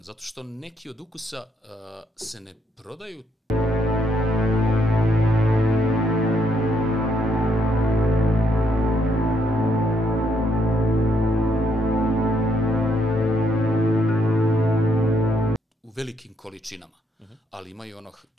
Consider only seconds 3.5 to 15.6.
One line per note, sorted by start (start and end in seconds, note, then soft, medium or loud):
3.50 15.56 A1 medium
3.50 15.56 A2 medium
3.50 15.56 C4 medium
3.50 15.56 E4 medium
3.50 15.56 A4 medium
3.50 15.56 E5 medium
14.09 15.56 G4 medium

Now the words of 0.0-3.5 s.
Zato što neki od ukusa uh, se ne prodaju